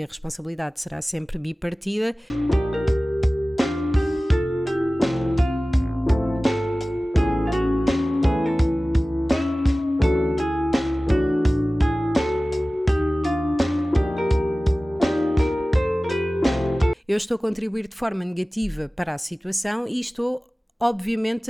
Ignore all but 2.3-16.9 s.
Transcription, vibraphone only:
2.30 2.48 D4 medium
2.52 2.71 D#4 medium
2.73 3.55 G4 medium
3.60 3.93 D4 medium
3.95 4.28 D#4 medium
4.30 4.63 F4 medium
4.67 5.34 E4 medium
5.38 6.41 C4 medium
6.45 7.12 F4 medium
7.16 7.44 E4 medium
7.46 7.51 C#4 medium
7.53 8.20 C#4 medium
8.23 8.43 E4 medium
8.44 9.30 E4 medium
9.31 9.98 C#4 medium
10.02 10.35 F#4 medium
10.38 11.05 E4 medium
11.09 11.76 D4 medium
11.81 12.14 E4 medium
12.17 12.84 F#4 medium
12.88 13.21 D#4 medium
13.24 13.91 D4 medium
13.96 14.15 D#4 medium
14.17 14.98 G4 medium
15.03 15.35 D#4 medium
15.38 15.71 G4 medium
15.74 16.01 A4 medium
16.04 16.09 F4 medium
16.09 16.76 G4 medium
16.80 16.93 F4 medium

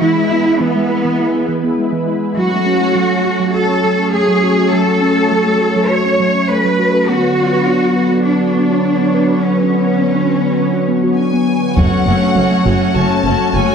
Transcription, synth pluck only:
0.01 0.10 E3 medium
0.17 0.25 E4 medium
0.32 0.40 B3 medium
0.46 0.55 E4 medium
0.60 0.69 E3 medium
0.76 0.84 G#3 medium
0.90 0.99 E4 medium
1.05 1.13 E3 medium
1.20 1.28 E4 soft
1.34 1.43 B3 medium
1.48 1.57 E3 medium
1.64 1.72 B3 medium
1.78 1.87 G#3 medium
1.92 2.01 E3 medium
2.08 2.16 E4 soft
2.23 2.31 E4 medium
2.37 2.46 F#3 medium
2.52 2.61 F#4 medium
2.66 2.75 C#4 soft
2.95 3.04 F#3 medium
3.10 3.19 A3 medium
3.25 3.34 F#4 soft
3.40 3.49 F#3 medium
3.54 3.63 F#4 medium
3.70 3.78 C#4 medium
3.84 3.93 F#3 medium
3.99 4.08 C#4 medium
4.13 4.22 A3 medium
4.28 4.37 F#3 medium
4.43 4.52 F#4 soft
4.58 4.67 F#4 soft
4.73 4.81 F#3 medium
4.88 4.96 F#4 medium
5.02 5.11 C#4 soft
5.17 5.25 F#4 medium
5.32 5.40 F#3 medium
5.46 5.55 A3 medium
5.61 5.70 F#4 soft
5.76 5.84 F#3 medium
5.91 5.99 F#4 soft
6.06 6.14 C#4 medium
6.20 6.28 F#3 medium
6.35 6.43 C#4 soft
6.49 6.58 A3 medium
6.65 6.73 F#3 medium
6.79 6.88 F#4 soft
6.94 7.02 F#4 medium
7.09 7.17 B3 medium
7.23 7.31 B4 medium
7.37 7.46 F#4 soft
7.53 7.61 B4 medium
7.67 7.76 B3 medium
7.82 7.90 D4 medium
7.96 8.05 B4 soft
8.11 8.20 B3 medium
8.26 8.35 B4 soft
8.40 8.49 F#4 medium
8.55 8.64 B3 medium
8.70 8.79 F#4 soft
8.85 8.93 D4 medium
8.99 9.08 B3 medium
9.14 9.23 B4 soft
9.29 9.38 B4 soft
9.43 9.52 B3 medium
9.58 9.66 B4 medium
9.72 9.81 F#4 soft
9.87 9.96 B4 soft
10.01 10.10 B3 medium
10.15 10.25 D4 soft
10.30 10.39 B4 soft
10.45 10.54 B3 medium
10.59 10.68 B4 soft
10.73 10.83 F#4 soft
10.88 10.97 B3 medium
11.04 11.13 F#4 soft
11.18 11.27 D4 soft
11.33 11.42 B3 medium
11.48 11.57 B4 soft
11.63 11.72 B4 soft
11.78 11.87 F#3 medium
11.92 12.01 F#4 medium
12.07 12.16 C#4 soft
12.36 12.45 F#3 medium
12.51 12.60 A3 medium
12.66 12.75 F#4 medium
12.81 12.90 F#3 medium
12.96 13.04 F#4 medium
13.10 13.19 C#4 medium
13.25 13.34 F#3 medium
13.40 13.49 C#4 medium
13.54 13.63 A3 medium
13.69 13.74 F#3 medium

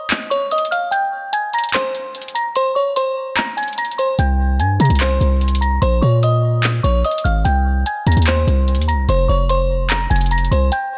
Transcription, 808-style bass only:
4.19 4.61 C2 loud
4.59 4.79 G2 loud
4.80 4.89 C3 loud
4.90 5.20 C2 loud
5.21 5.80 C2 loud
5.82 6.02 A#1 loud
6.02 6.81 A#2 loud
6.84 7.04 A#1 loud
7.25 7.44 G#1 loud
7.45 7.84 C2 loud
8.07 8.16 D#2 loud
8.17 8.46 D#2 loud
8.47 8.80 C2 loud
8.78 8.95 D#2 medium
8.93 9.08 C2 loud
9.09 9.28 F1 loud
9.29 10.07 F1 loud
10.11 10.50 F1 loud
10.51 10.71 C2 loud

